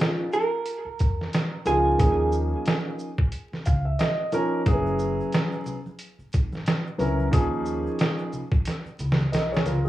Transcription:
0.00 0.40 F3 medium
0.00 0.41 A#3 medium
0.00 0.41 C#4 medium
0.00 0.41 D#4 medium
0.00 0.37 F4 medium
0.00 0.41 G#4 medium
0.00 snare loud
0.33 1.62 A#4 loud
0.33 shaker medium
0.66 closed hi-hat medium
0.85 muted upright bass stroke soft
0.99 1.27 F2 medium
0.99 kick medium
0.99 closed hi-hat medium
0.99 shaker medium
1.21 snare soft
1.33 snare medium
1.33 closed hi-hat medium
1.65 1.93 C#2 medium
1.65 1.94 F3 medium
1.65 1.94 A#3 medium
1.65 1.94 C#4 medium
1.65 1.94 D#4 medium
1.65 1.94 F4 medium
1.65 3.62 G#4 medium
1.65 closed hi-hat medium
1.65 shaker medium
1.98 2.52 D#2 loud
1.98 3.07 F3 medium
1.98 3.07 A#3 medium
1.98 3.08 C#4 medium
1.98 3.08 D#4 medium
1.98 3.08 G#4 medium
1.98 kick loud
1.98 closed hi-hat medium
2.32 shaker medium
2.66 snare loud
2.66 closed hi-hat medium
2.99 shaker medium
3.18 kick medium
3.32 closed hi-hat medium
3.52 muted upright bass stroke medium
3.52 snare soft
3.66 3.93 C#2 medium
3.66 3.84 F5 medium
3.66 kick medium
3.66 closed hi-hat medium
3.66 shaker medium
3.85 3.98 E5 medium
3.99 4.30 D#5 medium
3.99 snare loud
3.99 closed hi-hat medium
4.32 4.60 F3 medium
4.32 4.60 A#3 medium
4.32 4.61 C#4 medium
4.32 4.61 D#4 medium
4.32 4.61 A#4 medium
4.32 4.64 C#5 medium
4.32 closed hi-hat medium
4.32 shaker medium
4.66 5.19 F#1 loud
4.66 5.74 F#3 medium
4.66 4.74 A#3 medium
4.66 5.75 C#4 medium
4.66 5.75 E4 medium
4.66 5.75 G#4 medium
4.66 kick loud
4.66 closed hi-hat medium
4.66 shaker medium
4.73 5.78 B3 medium
4.86 shaker soft
4.99 shaker medium
4.99 shaker soft
5.20 shaker soft
5.32 snare loud
5.32 closed hi-hat medium
5.32 shaker medium
5.52 shaker soft
5.66 low conga medium
5.66 shaker medium
5.66 shaker soft
5.86 high conga medium
5.86 shaker soft
5.99 closed hi-hat medium
5.99 shaker medium
6.18 muted upright bass stroke soft
6.18 shaker soft
6.33 6.60 G#1 medium
6.33 kick medium
6.33 closed hi-hat medium
6.33 shaker medium
6.33 shaker soft
6.52 snare soft
6.52 high conga medium
6.52 shaker soft
6.66 snare loud
6.66 closed hi-hat medium
6.66 shaker medium
6.87 shaker soft
6.98 7.26 C#2 medium
6.98 7.27 F#3 medium
6.98 7.27 B3 medium
6.98 7.27 C#4 medium
6.98 7.27 E4 medium
6.98 7.28 A#4 medium
6.98 closed hi-hat medium
6.98 high conga soft
6.98 low conga medium
6.98 shaker medium
6.98 shaker soft
7.19 high conga medium
7.19 shaker soft
7.31 7.86 D#2 loud
7.31 8.40 F3 medium
7.31 8.41 A#3 medium
7.31 8.41 C#4 medium
7.31 8.41 D#4 medium
7.31 8.41 G#4 medium
7.31 kick loud
7.31 closed hi-hat loud
7.31 shaker medium
7.53 shaker medium
7.66 shaker medium
7.66 shaker soft
7.87 shaker soft
7.99 snare loud
7.99 closed hi-hat medium
7.99 shaker medium
8.19 shaker soft
8.33 low conga medium
8.33 shaker medium
8.33 shaker soft
8.52 kick loud
8.52 high conga medium
8.52 shaker soft
8.66 snare medium
8.66 closed hi-hat medium
8.66 shaker medium
8.85 muted upright bass stroke soft
8.85 shaker soft
8.99 9.26 C#2 medium
8.99 closed hi-hat medium
8.99 low conga medium
8.99 shaker medium
8.99 shaker soft
9.12 snare medium
9.20 high conga medium
9.20 shaker medium
9.32 9.59 B1 medium
9.32 9.51 A#4 medium
9.32 9.51 D#5 medium
9.32 snare medium
9.32 closed hi-hat medium
9.32 shaker medium
9.52 9.66 G#4 medium
9.52 9.65 C#5 medium
9.52 shaker soft
9.57 snare loud
9.66 9.88 C#2 medium
9.66 9.85 F4 medium
9.66 9.84 A#4 medium
9.66 closed hi-hat medium
9.66 high conga soft
9.66 low conga medium
9.66 shaker medium
9.66 shaker soft
9.85 9.88 G#4 medium

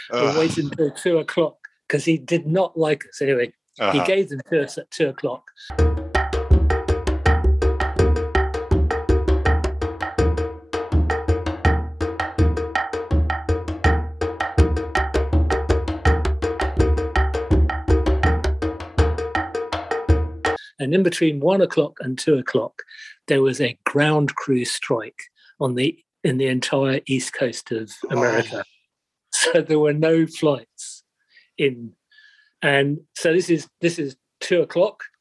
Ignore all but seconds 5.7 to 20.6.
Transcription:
5.78 bombo low medium
5.78 cowbell medium
5.78 djembe bass medium
5.97 djembe tone medium
6.15 bombo rim loud
6.15 djembe slap medium
6.33 cowbell soft
6.33 djembe slap medium
6.51 bombo low loud
6.51 djembe tone medium
6.51 djembe bass medium
6.70 bombo rim medium
6.70 cowbell medium
6.70 djembe tone medium
6.88 cowbell medium
6.88 djembe slap medium
6.88 djembe slap soft
6.88 djembe bass medium
7.07 djembe slap medium
7.07 djembe tone medium
7.26 bombo rim loud
7.26 bombo low loud
7.26 cowbell medium
7.26 djembe slap medium
7.44 djembe bass medium
7.62 cowbell medium
7.62 djembe tone medium
7.80 bombo rim medium
7.80 djembe slap medium
7.99 bombo low loud
7.99 cowbell medium
7.99 djembe slap soft
7.99 djembe tone loud
7.99 djembe bass medium
8.16 cowbell medium
8.16 djembe tone medium
8.35 bombo rim loud
8.35 djembe slap soft
8.35 djembe tone medium
8.54 bombo rim soft
8.54 cowbell medium
8.54 djembe slap soft
8.71 bombo low medium
8.71 djembe tone loud
8.71 djembe tone medium
8.91 bombo rim medium
8.91 cowbell medium
9.09 bombo rim soft
9.09 cowbell medium
9.09 djembe tone loud
9.09 djembe bass medium
9.28 djembe slap medium
9.28 djembe tone medium
9.45 bombo rim medium
9.45 bombo low medium
9.45 cowbell soft
9.64 bombo rim soft
9.64 djembe slap medium
9.64 djembe slap soft
9.82 bombo rim soft
9.82 cowbell soft
9.82 djembe tone medium
10.01 bombo rim medium
10.01 djembe slap medium
10.18 bombo low medium
10.18 cowbell medium
10.18 djembe bass medium
10.37 cowbell medium
10.37 djembe tone medium
10.73 cowbell medium
10.73 djembe slap medium
10.92 bombo low loud
10.92 djembe tone medium
11.10 bombo rim medium
11.10 cowbell soft
11.28 cowbell medium
11.28 djembe slap soft
11.28 djembe bass medium
11.46 djembe slap medium
11.46 djembe tone medium
11.65 bombo rim loud
11.65 bombo low loud
11.65 cowbell soft
12.01 cowbell soft
12.01 djembe tone medium
12.20 bombo rim medium
12.20 djembe slap medium
12.38 bombo low loud
12.38 cowbell medium
12.38 djembe bass medium
12.57 cowbell soft
12.57 djembe tone medium
12.75 bombo rim loud
12.93 cowbell soft
12.93 djembe slap medium
13.11 bombo low loud
13.11 djembe tone medium
13.30 bombo rim medium
13.49 cowbell medium
13.49 djembe slap soft
13.49 djembe bass medium
13.68 djembe slap medium
13.68 djembe tone medium
13.84 bombo rim loud
13.84 bombo low loud
13.84 cowbell medium
14.21 cowbell soft
14.21 djembe tone medium
14.40 bombo rim medium
14.40 djembe slap medium
14.58 bombo low loud
14.58 cowbell medium
14.58 djembe slap loud
14.58 djembe bass medium
14.77 cowbell soft
14.77 djembe tone medium
14.95 bombo rim loud
14.95 djembe slap medium
15.14 cowbell medium
15.14 djembe slap medium
15.14 djembe slap loud
15.33 bombo low loud
15.33 djembe tone medium
15.50 bombo rim medium
15.50 cowbell medium
15.50 djembe slap medium
15.69 cowbell medium
15.69 djembe slap soft
15.69 djembe slap loud
15.69 djembe bass medium
15.88 djembe slap medium
15.88 djembe tone medium
16.05 bombo rim medium
16.05 bombo low loud
16.05 cowbell medium
16.05 djembe slap medium
16.25 djembe slap loud
16.42 cowbell medium
16.42 djembe tone medium
16.60 bombo rim medium
16.60 djembe slap medium
16.79 bombo low medium
16.79 cowbell medium
16.79 djembe tone loud
16.79 djembe bass medium
16.97 cowbell medium
16.97 djembe slap soft
16.97 djembe tone medium
17.16 bombo rim loud
17.16 djembe tone loud
17.34 cowbell soft
17.34 djembe slap medium
17.50 bombo low loud
17.50 djembe tone medium
17.53 djembe tone loud
17.69 bombo rim medium
17.88 bombo rim soft
17.88 cowbell medium
17.88 djembe tone loud
17.88 djembe bass medium
18.06 bombo rim soft
18.06 djembe slap medium
18.06 djembe tone medium
18.23 bombo rim loud
18.23 bombo low loud
18.23 cowbell soft
18.44 djembe slap loud
18.62 cowbell medium
18.62 djembe tone medium
18.80 djembe slap medium
18.98 bombo low medium
18.98 cowbell medium
18.98 djembe slap medium
18.98 djembe bass medium
19.18 cowbell medium
19.35 bombo rim medium
19.35 djembe tone medium
19.54 bombo rim soft
19.54 cowbell medium
19.72 bombo rim soft
19.72 djembe slap medium
19.91 bombo rim medium
19.91 cowbell soft
20.09 bombo low medium
20.09 cowbell medium
20.09 djembe tone medium
20.09 djembe bass medium
20.45 bombo rim medium
20.45 cowbell medium
20.45 djembe slap medium

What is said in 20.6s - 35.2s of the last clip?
and in between one o'clock and two o'clock, there was a ground crew strike on the in the entire east coast of America. Oh. So there were no flights in, and so this is this is two o'clock,